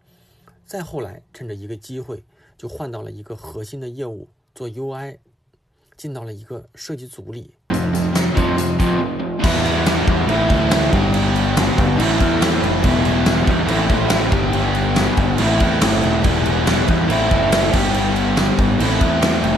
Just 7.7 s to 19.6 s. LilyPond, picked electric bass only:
\new Staff \with { instrumentName = "Picked electric bass" } { \clef bass \time 4/4 \key a \minor \tempo 4 = 141 f,4. f,4 f8 r4 | e,4. e,8 a,,8 d,4 g,,8~ | g,,4. g,,8 a,,8 e,4 f,,8 | e,,4. e,8 a,,8 a,,4 g,,8~ |
g,,4. g,,8 a,,8 e,8 g,,8 e,,8 | e,,4. e,8 a,,8 fis,,4 g,,8~ | g,,4. gis,,8 a,,8 e,4 f,,8 | }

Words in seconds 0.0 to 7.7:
再后来，趁着一个机会，就换到了一个核心的业务做 UI，进到了一个设计组里。